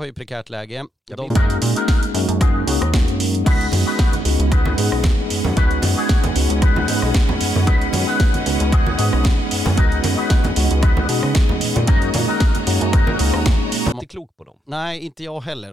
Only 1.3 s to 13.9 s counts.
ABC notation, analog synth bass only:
X:1
M:4/4
L:1/16
Q:"Swing 16ths" 1/4=114
K:Gb
V:1 name="Analog synth bass" clef=bass
G,,2 B,, z3 G,, G,,3 D,, E,,2 G,,3 | D,,2 G,, z3 D,, D,,3 A,, C,, z2 G,, G,, | D,,2 G,, z3 D,, D,,3 A,, C,, z2 G,, G,, | D,,2 G,, z3 D,, D,,3 A,, C,, z2 G,, G,, |
D,,2 G,, z3 D,, D,,3 C, D, z2 B,, B,, | G,,2 B,, z3 G,, G,,3 D,, E,, z2 B,, B,, |]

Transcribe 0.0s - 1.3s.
har ju prekärt läge. Jag blir De...